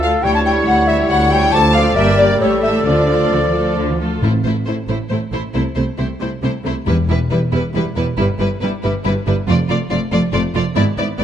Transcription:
Already playing: double bass section D2, cello section D2, bassoon A3, clarinet F4, oboe A4
0.02 viola section A3 F4, violin section A4 F5, flute F5
0.23 double bass section D2, cello section D2, timpani D3, viola section G3 E4, bassoon G3, clarinet E4, oboe C#5, violin section C#5 G5, flute G5
0.34 flute A5, violin section A5
0.45 viola section G3 E4, violin section C#5 G5, flute G5
0.67 double bass section D2, cello section D2, violin section F#5, flute F#5
0.87 viola section G3 E4, violin section C#5 E5, flute E5
1.10 double bass section D2, cello section D2, violin section F#5, flute F#5
1.30 viola section G3 E4, violin section C#5 G5, flute G5
1.52 double bass section D2, cello section D2, bassoon F3, clarinet A4, oboe D5, flute A5, violin section A5
1.74 viola section F3 F4, violin section D5 F5, flute F5
1.95 double bass section G1, cello section G2, bassoon G3, viola section A#3 G4, clarinet A#4, violin section D5 E5, flute E5
2.18 viola section A#3 G4, flute D5, violin section D5
2.39 double bass section A1, cello section A2, viola section A3 G4, clarinet A4, violin section A4 C#5, flute C#5, oboe E5
2.62 viola section A3 G4, violin section A4 E5, flute E5
2.84 double bass section D2, cello section D3, bassoon F3, viola section A3 F4, violin section A4 D5, oboe D5, flute D5
3.08 viola section A3 F4, violin section A4
3.30 double bass section D2, cello section D3
3.44 cello section E3
3.54 cello section F3, viola section A3 F4, violin section A4
3.76 double bass section D2, cello section D3
3.89 cello section E3
4.00 cello section F3, viola section A3 F4, violin section A4
4.21 double bass section A1, timpani A2, cello section A2, viola section A3, violin section E4 C5
4.43 double bass section A1, cello section A2, viola section A3, violin section E4 C5
4.65 double bass section A1, cello section A2, viola section A3, violin section E4 C5
4.87 double bass section A1, cello section A2, viola section A3, violin section E4 C5
5.10 double bass section A1, cello section A2, viola section A3, violin section E4 C5
5.32 double bass section A1, cello section A2, viola section A3, violin section E4 C5
5.54 double bass section C2, cello section C3, viola section A3, violin section E4 C5
5.76 double bass section C2, cello section C3, viola section A3, violin section E4 C5
5.98 double bass section C2, cello section C3, viola section A3, violin section E4 C5
6.20 double bass section C2, cello section C3, viola section A3, violin section E4 C5
6.42 double bass section C2, cello section C3, viola section A3, violin section E4 C5
6.64 double bass section C2, cello section C3, viola section A3, violin section E4 C5
6.86 double bass section E1, cello section E2, timpani E2, viola section G3, violin section E4 B4
7.09 double bass section E1, cello section E2, viola section G3, violin section E4 B4
7.30 double bass section E1, cello section E2, viola section G3, violin section E4 B4
7.52 double bass section E1, cello section E2, viola section G3, violin section E4 B4
7.74 double bass section E1, cello section E2, viola section G3, violin section E4 B4
7.96 double bass section E1, cello section E2, viola section G3, violin section E4 B4
8.17 double bass section G1, cello section G2, viola section G3, violin section E4 B4
8.39 double bass section G1, cello section G2, viola section G3, violin section E4 B4
8.61 double bass section G1, cello section G2, viola section G3, violin section E4 B4
8.83 double bass section G1, cello section G2, viola section G3, violin section E4 B4
9.04 double bass section G1, cello section G2, viola section G3, violin section E4 B4
9.27 double bass section G1, cello section G2, viola section G3, violin section E4 B4
9.48 double bass section F1, cello section F2, viola section A3, violin section F4 D5
9.68 double bass section F1, cello section F2, viola section A3, violin section F4 D5
9.90 double bass section F1, cello section F2, viola section A3, violin section F4 D5
10.12 double bass section F1, cello section F2, viola section A3, violin section F4 D5
10.32 double bass section F1, cello section F2, viola section A3, violin section F4 D5
10.54 double bass section F1, cello section F2, viola section A3, violin section F4 D5
10.75 double bass section G#1, cello section G#2, viola section B3, violin section E4 D5
10.97 double bass section G#1, cello section G#2, viola section B3, violin section E4 D5
11.18 cello section G#2, viola section B3, violin section E4 D5

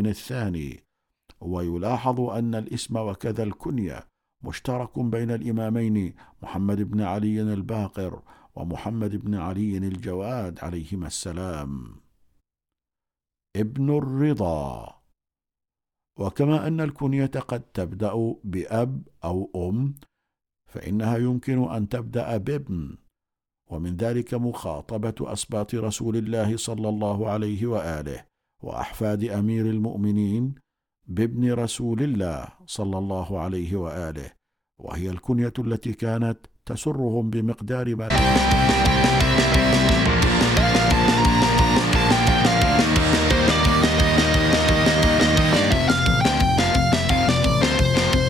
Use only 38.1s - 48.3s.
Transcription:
Already playing: distorted electric guitar C3 G3 C4 E4 G4
38.16 picked electric bass C2, distorted electric guitar C3 G3 C4 E4, lead electric guitar G5, kick, open hi-hat
38.35 picked electric bass C2, snare
38.51 picked electric bass C2, distorted electric guitar C3 G3 C4 E4, kick, open hi-hat
38.69 picked electric bass C2, distorted electric guitar C3 G3 C4 E4, snare
38.85 picked electric bass C2, distorted electric guitar C3 G3 C4 E4 G4, lead electric guitar G5, kick, open hi-hat
39.04 picked electric bass C2, snare
39.20 picked electric bass C2, distorted electric guitar C3 G3 C4 E4, lead electric guitar E5, kick, open hi-hat
39.37 picked electric bass C2, distorted electric guitar C3 G3 C4 E4 G4, snare
39.53 picked electric bass C2, distorted electric guitar C3 G3 C4 E4, lead electric guitar E5, kick, open hi-hat
39.72 picked electric bass C2, snare
39.89 picked electric bass A1, distorted electric guitar C3 G3 C4 E4, kick, snare
40.05 picked electric bass A#1, distorted electric guitar A#2 D3 F3 A#3 D4, floor tom
40.22 picked electric bass A#1, distorted electric guitar A#2 D3 F3 A#3 D4, kick, crash
40.40 picked electric bass A#1, snare
40.57 picked electric bass A#1, distorted electric guitar A#2 D3 F3 A#3 D4, lead electric guitar F5, kick, open hi-hat
40.74 picked electric bass A#1, distorted electric guitar A#2 D3 F3 A#3 D4, snare
40.90 picked electric bass A#1, distorted electric guitar A#2 D3 F3 A#3 D4, lead electric guitar A5, kick, open hi-hat
41.08 picked electric bass A#1, snare
41.18 lead electric guitar A#5
41.25 picked electric bass A#1, distorted electric guitar A#2 D3 F3 A#3 D4, kick, open hi-hat
41.41 picked electric bass A#1, distorted electric guitar A#2 D3 F3 A#3 D4, lead electric guitar A#5, snare
41.58 picked electric bass A#1, distorted electric guitar A#2 D3 F3 A#3 D4, kick, open hi-hat
41.77 picked electric bass A#1, snare
41.93 picked electric bass A#1, distorted electric guitar A#2 D3 F3 A#3 D4, lead electric guitar A5, kick, open hi-hat
42.10 picked electric bass A#1, distorted electric guitar A#2 D3 F3 A#3 D4, lead electric guitar G5, snare
42.27 picked electric bass A#1, distorted electric guitar A#2 D3 F3 A#3 D4, lead electric guitar G5, kick, open hi-hat
42.44 picked electric bass A#1, lead electric guitar F5, snare
42.61 picked electric bass D2, distorted electric guitar A#2 D3 F3 A#3 D4, kick, open hi-hat
42.79 picked electric bass D#2, distorted electric guitar D#3 G3 A#3 D#4, snare
42.96 picked electric bass D#2, distorted electric guitar D#3 G3 A#3 D#4, kick, crash
43.13 picked electric bass D#2, snare
43.30 picked electric bass D#2, distorted electric guitar D#3 G3 A#3 D#4, lead electric guitar C5, kick, open hi-hat
43.47 picked electric bass D#2, distorted electric guitar D#3 G3 A#3 D#4, lead electric guitar D5, snare
43.63 picked electric bass D#2, distorted electric guitar D#3 G3 A#3 D#4, kick, open hi-hat
43.83 picked electric bass D#2, lead electric guitar D#5, snare
43.98 picked electric bass D#2, distorted electric guitar D#3 G3 A#3 D#4, kick, open hi-hat
44.16 picked electric bass D#2, distorted electric guitar D#3 G3 A#3 D#4, lead electric guitar D#5, snare
44.33 picked electric bass D#2, distorted electric guitar D#3 G3 A#3 D#4, kick, open hi-hat
44.53 picked electric bass D#2, snare
44.68 picked electric bass D#2, distorted electric guitar D#3 G3 A#3 D#4, kick, open hi-hat
44.84 picked electric bass D#2, distorted electric guitar D#3 G3 A#3 D#4, snare
45.02 picked electric bass D#2, distorted electric guitar D#3 G3 A#3 D#4, kick, open hi-hat
45.20 picked electric bass D#2, lead electric guitar D#5, snare
45.37 picked electric bass D#2, distorted electric guitar D#3 G3 A#3 D#4, kick, open hi-hat
45.53 picked electric bass G2, distorted electric guitar D#3 G3 A#3 D#4, lead electric guitar D5, snare
45.71 picked electric bass F1, overdriven electric guitar F2 C3 F3, lead electric guitar E5, kick, open hi-hat
45.88 picked electric bass F1, overdriven electric guitar F2 C3, lead electric guitar F5, snare
46.06 picked electric bass A1, overdriven electric guitar F2 C3, kick, open hi-hat
46.21 picked electric bass D2, overdriven electric guitar F2 C3, lead electric guitar G5
46.25 overdriven electric guitar F3, snare
46.40 picked electric bass F1, overdriven electric guitar F2 C3, kick, open hi-hat
46.58 overdriven electric guitar F2 C3 F3, lead electric guitar F5, snare
46.74 picked electric bass F1, overdriven electric guitar F2 C3, kick, open hi-hat
46.90 picked electric bass F1, overdriven electric guitar F2 C3, lead electric guitar E5, snare
47.09 picked electric bass F1, overdriven electric guitar F2 C3 F3, lead electric guitar F5, kick, open hi-hat
47.26 picked electric bass F1, overdriven electric guitar F2 C3, lead electric guitar D5, snare
47.43 picked electric bass A1, overdriven electric guitar F2 C3, kick, open hi-hat
47.61 picked electric bass D2, overdriven electric guitar F2 C3 F3, lead electric guitar C5, snare
47.78 picked electric bass F1, overdriven electric guitar F2 C3, kick, open hi-hat
47.94 overdriven electric guitar F2 C3 F3, snare
48.13 picked electric bass F1, overdriven electric guitar F2 C3, kick, open hi-hat

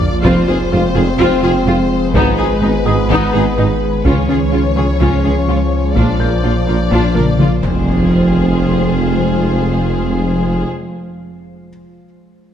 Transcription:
Already playing: sub bass A#1, ambient pad F3 A#3 F4 D5, violin section D5, felt piano G#6
0.01 taiko low
0.23 sub bass F1, tuba F1, double bass section F1, cello section F2, synth pluck F3, ambient pad G#3 C5, french horn section G#3 C4, violin section C4 C5, viola section F4, taiko
0.47 double bass section F1, tuba F1, cello section F2, viola section F4, synth pluck F4, violin section G#4
0.72 tuba F1, double bass section F1, cello section F2, synth pluck G#3, viola section F4, violin section F4
0.95 tuba F1, double bass section F1, cello section F2, viola section F4, synth pluck F4, violin section G#4
1.19 tuba F1, double bass section F1, cello section F2, synth pluck F3, violin section C4, viola section F4, taiko
1.43 double bass section F1, tuba F1, cello section F2, viola section F4, synth pluck F4, violin section G#4
1.66 double bass section F1, tuba F1, cello section F2, synth pluck C4, violin section F4, viola section F4
2.14 sub bass G#1, double bass section G#1, tuba G#1, cello section G#2, ambient pad D#3 G#4 B4, synth pluck G#3, violin section B3 B4, french horn section B3, viola section D#4, taiko
2.38 double bass section G#1, tuba G#1, cello section G#2, viola section D#4, synth pluck G#4, violin section G#4
2.62 double bass section G#1, tuba G#1, cello section G#2, synth pluck B3, viola section D#4, violin section D#4
2.86 double bass section G#1, tuba G#1, cello section G#2, viola section D#4, synth pluck G#4, violin section G#4, felt piano D#5 D#6
3.10 tuba G#1, double bass section G#1, cello section G#2, synth pluck G#3, violin section B3, viola section D#4, taiko
3.33 tuba G#1, double bass section G#1, cello section G#2, viola section D#4, synth pluck G#4, violin section G#4
3.58 tuba G#1, double bass section G#1, cello section G#2, violin section D#4, synth pluck D#4, viola section D#4
4.05 sub bass C#2, tuba C#2, double bass section C#2, synth pluck C#3, cello section C#3, french horn section F3 C#4, ambient pad F3 C#5, violin section C#4 C#5, viola section F4, taiko
4.29 tuba C#2, double bass section C#2, cello section C#3, synth pluck C#4, viola section F4, violin section G#4
4.52 double bass section C#2, tuba C#2, cello section C#3, synth pluck F3, violin section F4, viola section F4
4.76 tuba C#2, double bass section C#2, cello section C#3, synth pluck C#4, viola section F4, violin section G#4, felt piano C#6
5.00 double bass section C#2, tuba C#2, cello section C#3, synth pluck C#3, violin section C#4, viola section F4, taiko
5.24 tuba C#2, double bass section C#2, cello section C#3, synth pluck C#4, viola section F4, violin section G#4
5.48 tuba C#2, double bass section C#2, cello section C#3, synth pluck G#3, viola section F4, violin section F4
5.96 tuba A#1, sub bass A#1, double bass section A#1, cello section A#2, synth pluck A#3, ambient pad A#3 F4 D5, french horn section D4, violin section D4 D5, viola section F4, taiko
6.19 tuba A#1, double bass section A#1, cello section A#2, viola section F4, synth pluck A#4, violin section A#4, felt piano G6
6.43 tuba A#1, double bass section A#1, cello section A#2, synth pluck D4, viola section F4, violin section F4
6.67 tuba A#1, double bass section A#1, cello section A#2, viola section F4, synth pluck A#4, violin section A#4
6.91 tuba A#1, double bass section A#1, cello section A#2, synth pluck A#3, violin section D4, viola section F4, taiko
7.15 tuba A#1, double bass section A#1, cello section A#2, viola section F4, synth pluck A#4, violin section A#4, taiko mid
7.38 tuba A#1, double bass section A#1, cello section A#2, synth pluck F4, viola section F4, violin section F4, taiko mid
7.62 sub bass F1, tuba F1, double bass section F1, cello section F2, ambient pad F3 G#3 F4 C5, french horn section G#3 C4, viola section F4, violin section G#4 C5, taiko, impact

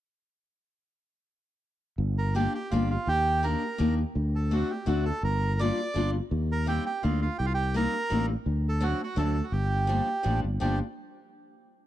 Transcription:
1.98 fretless electric bass G1
2.18 bandoneon A#4
2.35 steel-string acoustic guitar A#3 D4 F4 G4, bandoneon G4
2.55 bandoneon G4
2.71 fretless electric bass G1, steel-string acoustic guitar A#3 D4 F4 G4, bandoneon F4
2.90 bandoneon F4
3.07 fretless electric bass D#2, bandoneon G4
3.43 steel-string acoustic guitar A#3 D4 D#4 G4, bandoneon A#4
3.78 fretless electric bass D#2, steel-string acoustic guitar A#3 D4 D#4 G4
4.15 fretless electric bass D2
4.35 bandoneon A4
4.51 steel-string acoustic guitar A3 C4 D4 F#4, bandoneon F#4
4.71 bandoneon G4
4.86 fretless electric bass D2, steel-string acoustic guitar A3 C4 D4 F#4, bandoneon F#4
5.05 bandoneon A4
5.23 fretless electric bass G1, bandoneon A#4
5.59 steel-string acoustic guitar G3 A#3 D4 F4, bandoneon D5
5.94 fretless electric bass G1, steel-string acoustic guitar G3 A#3 D4 F4
6.31 fretless electric bass D#2
6.52 bandoneon A#4
6.66 steel-string acoustic guitar G3 A#3 C4 D#4, bandoneon G4
6.86 bandoneon G4
7.03 fretless electric bass D2, steel-string acoustic guitar G3 A#3 C4 D#4, bandoneon F4
7.22 bandoneon F4
7.38 fretless electric bass C2, bandoneon G4
7.46 bandoneon F4
7.54 bandoneon G4
7.74 steel-string acoustic guitar G3 A#3 C4 D#4, bandoneon A#4
8.10 fretless electric bass A1, steel-string acoustic guitar G3 A#3 C4 D#4
8.46 fretless electric bass D2
8.69 bandoneon A4
8.81 steel-string acoustic guitar F#3 A3 C4 D4, bandoneon F#4
9.04 bandoneon F#4
9.16 fretless electric bass D2, steel-string acoustic guitar F#3 A3 C4 D4, bandoneon A4
9.44 bandoneon F#4
9.52 fretless electric bass G1, bandoneon G4
9.87 steel-string acoustic guitar F3 G3 A#3 D4
10.23 fretless electric bass A1, steel-string acoustic guitar F3 G3 A#3 D4
10.44 fretless electric bass G1
10.60 fretless electric bass G1, steel-string acoustic guitar F3 G3 A#3 D4, bandoneon G4

